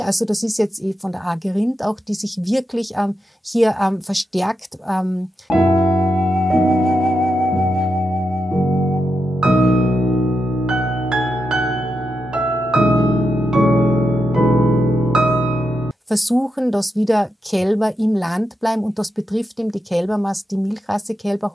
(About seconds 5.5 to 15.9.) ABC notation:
X:1
M:4/4
L:1/8
Q:1/4=72
K:B
V:1 name="Flute"
f6- f z | z8 | z8 |]
V:2 name="Grand piano"
[Ee]2 [Dd]4- [Dd] z | [dd']3 [ff'] [gg'] [ff']2 [ee'] | [dd']2 [cc']2 [Bb]2 [dd']2 |]
V:3 name="Grand piano" clef=bass
F,,2 [D,F,B,]2 F,,2 [C,F,A,]2 | [B,,,D,F,B,]8 | [B,,,E,G,C]2 [B,,,E,G,C]2 [B,,,E,G,C]4 |]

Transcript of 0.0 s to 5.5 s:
Also das ist jetzt eh von der AG Rind auch, die sich wirklich ähm, hier ähm, verstärkt ähm,